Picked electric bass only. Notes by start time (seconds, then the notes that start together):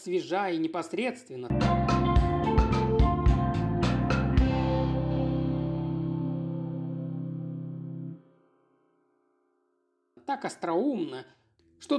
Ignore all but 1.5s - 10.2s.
1.62 C2
1.90 C2
2.16 D2
2.42 D2
2.71 C2
3.00 D2
3.26 C2
3.55 A1
3.82 B1
4.10 C2
4.37 C2